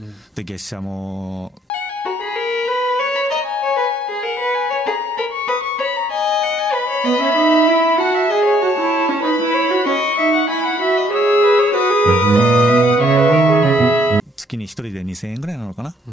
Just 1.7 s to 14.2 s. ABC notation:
X:1
M:4/4
L:1/16
Q:1/4=96
K:E
V:1 name="Violin"
f g ^a b4- b c' b a g4- g | f2 g2 ^a2 b c' d' c' b a g2 f g | b8 a2 g2 a4 | b4 c'4 b4 e'4 |
d'8 c'4 b4 |]
V:2 name="Violin"
z2 F G ^A2 B2 c2 d2 c B2 G | ^A B2 c G2 A2 B2 c2 d4 | B c d e4- e f e d c4- c | B2 c2 d2 e f g f e d c2 B c |
B4 d2 e f e4 e4 |]
V:3 name="Viola"
z16 | z16 | z2 B, C D2 E2 F2 G2 F E2 C | D E2 F C2 D2 E2 F2 G4 |
F G ^A B4- B c B A G4- G |]
V:4 name="Cello" clef=bass
z16 | z16 | z16 | z16 |
z2 F,, G,, ^A,,2 B,,2 C,2 D,2 C, B,,2 G,, |]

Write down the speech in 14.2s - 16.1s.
月に一人で2000円ぐらいなのかな、